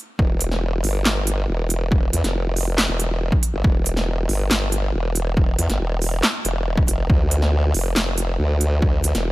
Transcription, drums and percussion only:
0, 0, Header, 1, 2, 480
1, 0, Start_track
1, 0, Tempo, 431655
1, 211, Time_signature, 4, 2, 24, 8
1, 10358, End_track
2, 0, Start_track
2, 0, Title_t, "Drums"
2, 211, Note_on_c, 9, 36, 122
2, 322, Note_off_c, 9, 36, 0
2, 451, Note_on_c, 9, 42, 87
2, 562, Note_off_c, 9, 42, 0
2, 573, Note_on_c, 9, 38, 37
2, 685, Note_off_c, 9, 38, 0
2, 932, Note_on_c, 9, 46, 94
2, 1043, Note_off_c, 9, 46, 0
2, 1172, Note_on_c, 9, 38, 123
2, 1172, Note_on_c, 9, 39, 93
2, 1283, Note_off_c, 9, 38, 0
2, 1283, Note_off_c, 9, 39, 0
2, 1412, Note_on_c, 9, 42, 84
2, 1523, Note_off_c, 9, 42, 0
2, 1891, Note_on_c, 9, 42, 84
2, 2003, Note_off_c, 9, 42, 0
2, 2131, Note_on_c, 9, 36, 126
2, 2243, Note_off_c, 9, 36, 0
2, 2372, Note_on_c, 9, 42, 81
2, 2483, Note_off_c, 9, 42, 0
2, 2494, Note_on_c, 9, 38, 39
2, 2494, Note_on_c, 9, 42, 38
2, 2605, Note_off_c, 9, 38, 0
2, 2605, Note_off_c, 9, 42, 0
2, 2852, Note_on_c, 9, 46, 86
2, 2963, Note_off_c, 9, 46, 0
2, 3092, Note_on_c, 9, 38, 125
2, 3092, Note_on_c, 9, 39, 99
2, 3203, Note_off_c, 9, 38, 0
2, 3203, Note_off_c, 9, 39, 0
2, 3331, Note_on_c, 9, 42, 82
2, 3443, Note_off_c, 9, 42, 0
2, 3693, Note_on_c, 9, 36, 113
2, 3805, Note_off_c, 9, 36, 0
2, 3812, Note_on_c, 9, 42, 84
2, 3923, Note_off_c, 9, 42, 0
2, 4051, Note_on_c, 9, 36, 127
2, 4163, Note_off_c, 9, 36, 0
2, 4292, Note_on_c, 9, 42, 77
2, 4403, Note_off_c, 9, 42, 0
2, 4414, Note_on_c, 9, 38, 40
2, 4525, Note_off_c, 9, 38, 0
2, 4771, Note_on_c, 9, 46, 86
2, 4883, Note_off_c, 9, 46, 0
2, 5012, Note_on_c, 9, 38, 127
2, 5012, Note_on_c, 9, 39, 94
2, 5123, Note_off_c, 9, 38, 0
2, 5123, Note_off_c, 9, 39, 0
2, 5252, Note_on_c, 9, 42, 79
2, 5363, Note_off_c, 9, 42, 0
2, 5732, Note_on_c, 9, 42, 77
2, 5843, Note_off_c, 9, 42, 0
2, 5971, Note_on_c, 9, 36, 127
2, 6083, Note_off_c, 9, 36, 0
2, 6211, Note_on_c, 9, 42, 81
2, 6323, Note_off_c, 9, 42, 0
2, 6334, Note_on_c, 9, 38, 38
2, 6334, Note_on_c, 9, 42, 35
2, 6445, Note_off_c, 9, 38, 0
2, 6445, Note_off_c, 9, 42, 0
2, 6691, Note_on_c, 9, 46, 88
2, 6802, Note_off_c, 9, 46, 0
2, 6932, Note_on_c, 9, 38, 123
2, 6932, Note_on_c, 9, 39, 93
2, 7043, Note_off_c, 9, 38, 0
2, 7043, Note_off_c, 9, 39, 0
2, 7171, Note_on_c, 9, 42, 77
2, 7283, Note_off_c, 9, 42, 0
2, 7533, Note_on_c, 9, 36, 109
2, 7644, Note_off_c, 9, 36, 0
2, 7652, Note_on_c, 9, 42, 79
2, 7763, Note_off_c, 9, 42, 0
2, 7891, Note_on_c, 9, 36, 120
2, 8002, Note_off_c, 9, 36, 0
2, 8132, Note_on_c, 9, 42, 80
2, 8243, Note_off_c, 9, 42, 0
2, 8254, Note_on_c, 9, 38, 37
2, 8365, Note_off_c, 9, 38, 0
2, 8612, Note_on_c, 9, 46, 96
2, 8723, Note_off_c, 9, 46, 0
2, 8852, Note_on_c, 9, 38, 125
2, 8852, Note_on_c, 9, 39, 92
2, 8963, Note_off_c, 9, 38, 0
2, 8963, Note_off_c, 9, 39, 0
2, 9092, Note_on_c, 9, 42, 79
2, 9203, Note_off_c, 9, 42, 0
2, 9571, Note_on_c, 9, 42, 77
2, 9683, Note_off_c, 9, 42, 0
2, 9811, Note_on_c, 9, 36, 116
2, 9922, Note_off_c, 9, 36, 0
2, 10051, Note_on_c, 9, 42, 81
2, 10163, Note_off_c, 9, 42, 0
2, 10173, Note_on_c, 9, 38, 36
2, 10173, Note_on_c, 9, 42, 38
2, 10285, Note_off_c, 9, 38, 0
2, 10285, Note_off_c, 9, 42, 0
2, 10358, End_track
0, 0, End_of_file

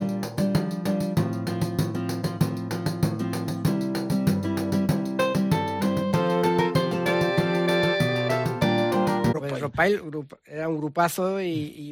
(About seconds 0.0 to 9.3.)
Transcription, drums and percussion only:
0, 0, Header, 1, 2, 480
1, 0, Start_track
1, 0, Key_signature, -1, "major"
1, 0, Tempo, 621118
1, 901, Time_signature, 4, 2, 24, 8
1, 7216, End_track
2, 0, Start_track
2, 0, Title_t, "Pandeiro"
2, 67, Note_on_c, 9, 54, 32
2, 144, Note_off_c, 9, 54, 0
2, 177, Note_on_c, 9, 54, 57
2, 255, Note_off_c, 9, 54, 0
2, 294, Note_on_c, 9, 54, 57
2, 372, Note_off_c, 9, 54, 0
2, 423, Note_on_c, 9, 54, 85
2, 500, Note_off_c, 9, 54, 0
2, 547, Note_on_c, 9, 54, 36
2, 624, Note_off_c, 9, 54, 0
2, 660, Note_on_c, 9, 54, 58
2, 737, Note_off_c, 9, 54, 0
2, 776, Note_on_c, 9, 54, 45
2, 853, Note_off_c, 9, 54, 0
2, 903, Note_on_c, 9, 54, 70
2, 980, Note_off_c, 9, 54, 0
2, 1027, Note_on_c, 9, 54, 29
2, 1104, Note_off_c, 9, 54, 0
2, 1134, Note_on_c, 9, 54, 57
2, 1212, Note_off_c, 9, 54, 0
2, 1248, Note_on_c, 9, 54, 53
2, 1325, Note_off_c, 9, 54, 0
2, 1380, Note_on_c, 9, 54, 70
2, 1458, Note_off_c, 9, 54, 0
2, 1504, Note_on_c, 9, 54, 28
2, 1582, Note_off_c, 9, 54, 0
2, 1616, Note_on_c, 9, 54, 61
2, 1693, Note_off_c, 9, 54, 0
2, 1732, Note_on_c, 9, 54, 56
2, 1809, Note_off_c, 9, 54, 0
2, 1861, Note_on_c, 9, 54, 74
2, 1938, Note_off_c, 9, 54, 0
2, 1983, Note_on_c, 9, 54, 31
2, 2061, Note_off_c, 9, 54, 0
2, 2093, Note_on_c, 9, 54, 62
2, 2170, Note_off_c, 9, 54, 0
2, 2211, Note_on_c, 9, 54, 61
2, 2289, Note_off_c, 9, 54, 0
2, 2339, Note_on_c, 9, 54, 80
2, 2417, Note_off_c, 9, 54, 0
2, 2467, Note_on_c, 9, 54, 36
2, 2544, Note_off_c, 9, 54, 0
2, 2575, Note_on_c, 9, 54, 63
2, 2652, Note_off_c, 9, 54, 0
2, 2690, Note_on_c, 9, 54, 51
2, 2767, Note_off_c, 9, 54, 0
2, 2819, Note_on_c, 9, 54, 72
2, 2896, Note_off_c, 9, 54, 0
2, 2944, Note_on_c, 9, 54, 31
2, 3021, Note_off_c, 9, 54, 0
2, 3052, Note_on_c, 9, 54, 61
2, 3129, Note_off_c, 9, 54, 0
2, 3167, Note_on_c, 9, 54, 53
2, 3244, Note_off_c, 9, 54, 0
2, 3299, Note_on_c, 9, 54, 72
2, 3376, Note_off_c, 9, 54, 0
2, 3421, Note_on_c, 9, 54, 29
2, 3499, Note_off_c, 9, 54, 0
2, 3533, Note_on_c, 9, 54, 61
2, 3610, Note_off_c, 9, 54, 0
2, 3648, Note_on_c, 9, 54, 53
2, 3726, Note_off_c, 9, 54, 0
2, 3778, Note_on_c, 9, 54, 74
2, 3855, Note_off_c, 9, 54, 0
2, 3905, Note_on_c, 9, 54, 31
2, 3983, Note_off_c, 9, 54, 0
2, 4015, Note_on_c, 9, 54, 59
2, 4092, Note_off_c, 9, 54, 0
2, 4132, Note_on_c, 9, 54, 57
2, 4209, Note_off_c, 9, 54, 0
2, 4262, Note_on_c, 9, 54, 75
2, 4339, Note_off_c, 9, 54, 0
2, 4386, Note_on_c, 9, 54, 35
2, 4463, Note_off_c, 9, 54, 0
2, 4496, Note_on_c, 9, 54, 61
2, 4574, Note_off_c, 9, 54, 0
2, 4612, Note_on_c, 9, 54, 46
2, 4689, Note_off_c, 9, 54, 0
2, 4742, Note_on_c, 9, 54, 70
2, 4819, Note_off_c, 9, 54, 0
2, 4867, Note_on_c, 9, 54, 30
2, 4944, Note_off_c, 9, 54, 0
2, 4973, Note_on_c, 9, 54, 64
2, 5050, Note_off_c, 9, 54, 0
2, 5088, Note_on_c, 9, 54, 51
2, 5166, Note_off_c, 9, 54, 0
2, 5217, Note_on_c, 9, 54, 79
2, 5294, Note_off_c, 9, 54, 0
2, 5342, Note_on_c, 9, 54, 30
2, 5419, Note_off_c, 9, 54, 0
2, 5456, Note_on_c, 9, 54, 58
2, 5533, Note_off_c, 9, 54, 0
2, 5572, Note_on_c, 9, 54, 51
2, 5649, Note_off_c, 9, 54, 0
2, 5704, Note_on_c, 9, 54, 71
2, 5781, Note_off_c, 9, 54, 0
2, 5831, Note_on_c, 9, 54, 34
2, 5909, Note_off_c, 9, 54, 0
2, 5940, Note_on_c, 9, 54, 58
2, 6017, Note_off_c, 9, 54, 0
2, 6052, Note_on_c, 9, 54, 55
2, 6130, Note_off_c, 9, 54, 0
2, 6184, Note_on_c, 9, 54, 69
2, 6261, Note_off_c, 9, 54, 0
2, 6305, Note_on_c, 9, 54, 32
2, 6382, Note_off_c, 9, 54, 0
2, 6415, Note_on_c, 9, 54, 56
2, 6492, Note_off_c, 9, 54, 0
2, 6535, Note_on_c, 9, 54, 53
2, 6612, Note_off_c, 9, 54, 0
2, 6661, Note_on_c, 9, 54, 72
2, 6738, Note_off_c, 9, 54, 0
2, 6784, Note_on_c, 9, 54, 31
2, 6862, Note_off_c, 9, 54, 0
2, 6894, Note_on_c, 9, 54, 60
2, 6971, Note_off_c, 9, 54, 0
2, 7010, Note_on_c, 9, 54, 53
2, 7087, Note_off_c, 9, 54, 0
2, 7142, Note_on_c, 9, 54, 66
2, 7216, Note_off_c, 9, 54, 0
2, 7216, End_track
0, 0, End_of_file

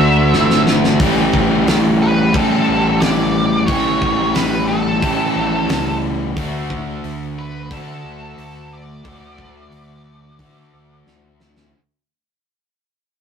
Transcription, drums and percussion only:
0, 0, Header, 1, 2, 480
1, 0, Start_track
1, 0, Tempo, 669643
1, 721, Time_signature, 4, 2, 24, 8
1, 9465, End_track
2, 0, Start_track
2, 0, Title_t, "Drums"
2, 240, Note_on_c, 9, 38, 60
2, 312, Note_off_c, 9, 38, 0
2, 361, Note_on_c, 9, 38, 63
2, 433, Note_off_c, 9, 38, 0
2, 479, Note_on_c, 9, 38, 80
2, 551, Note_off_c, 9, 38, 0
2, 603, Note_on_c, 9, 38, 73
2, 675, Note_off_c, 9, 38, 0
2, 714, Note_on_c, 9, 46, 58
2, 716, Note_on_c, 9, 36, 109
2, 786, Note_off_c, 9, 46, 0
2, 788, Note_off_c, 9, 36, 0
2, 957, Note_on_c, 9, 36, 82
2, 1028, Note_off_c, 9, 36, 0
2, 1199, Note_on_c, 9, 46, 52
2, 1206, Note_on_c, 9, 38, 96
2, 1271, Note_off_c, 9, 46, 0
2, 1278, Note_off_c, 9, 38, 0
2, 1679, Note_on_c, 9, 36, 107
2, 1681, Note_on_c, 9, 46, 46
2, 1751, Note_off_c, 9, 36, 0
2, 1752, Note_off_c, 9, 46, 0
2, 2158, Note_on_c, 9, 46, 49
2, 2165, Note_on_c, 9, 38, 113
2, 2230, Note_off_c, 9, 46, 0
2, 2237, Note_off_c, 9, 38, 0
2, 2638, Note_on_c, 9, 46, 47
2, 2639, Note_on_c, 9, 36, 108
2, 2710, Note_off_c, 9, 46, 0
2, 2711, Note_off_c, 9, 36, 0
2, 2880, Note_on_c, 9, 36, 80
2, 2952, Note_off_c, 9, 36, 0
2, 3118, Note_on_c, 9, 46, 51
2, 3124, Note_on_c, 9, 38, 105
2, 3189, Note_off_c, 9, 46, 0
2, 3196, Note_off_c, 9, 38, 0
2, 3602, Note_on_c, 9, 36, 98
2, 3602, Note_on_c, 9, 46, 53
2, 3674, Note_off_c, 9, 36, 0
2, 3674, Note_off_c, 9, 46, 0
2, 4080, Note_on_c, 9, 46, 55
2, 4086, Note_on_c, 9, 38, 110
2, 4151, Note_off_c, 9, 46, 0
2, 4158, Note_off_c, 9, 38, 0
2, 4563, Note_on_c, 9, 46, 54
2, 4564, Note_on_c, 9, 36, 104
2, 4635, Note_off_c, 9, 46, 0
2, 4636, Note_off_c, 9, 36, 0
2, 4804, Note_on_c, 9, 36, 85
2, 4876, Note_off_c, 9, 36, 0
2, 5047, Note_on_c, 9, 46, 55
2, 5118, Note_off_c, 9, 46, 0
2, 5526, Note_on_c, 9, 36, 104
2, 5528, Note_on_c, 9, 46, 49
2, 5597, Note_off_c, 9, 36, 0
2, 5600, Note_off_c, 9, 46, 0
2, 6008, Note_on_c, 9, 46, 53
2, 6080, Note_off_c, 9, 46, 0
2, 6486, Note_on_c, 9, 46, 46
2, 6487, Note_on_c, 9, 36, 102
2, 6558, Note_off_c, 9, 36, 0
2, 6558, Note_off_c, 9, 46, 0
2, 6726, Note_on_c, 9, 36, 80
2, 6798, Note_off_c, 9, 36, 0
2, 6967, Note_on_c, 9, 46, 46
2, 7039, Note_off_c, 9, 46, 0
2, 7449, Note_on_c, 9, 36, 97
2, 7451, Note_on_c, 9, 46, 47
2, 7520, Note_off_c, 9, 36, 0
2, 7522, Note_off_c, 9, 46, 0
2, 7934, Note_on_c, 9, 38, 61
2, 8006, Note_off_c, 9, 38, 0
2, 8173, Note_on_c, 9, 38, 71
2, 8245, Note_off_c, 9, 38, 0
2, 8289, Note_on_c, 9, 38, 77
2, 8361, Note_off_c, 9, 38, 0
2, 9465, End_track
0, 0, End_of_file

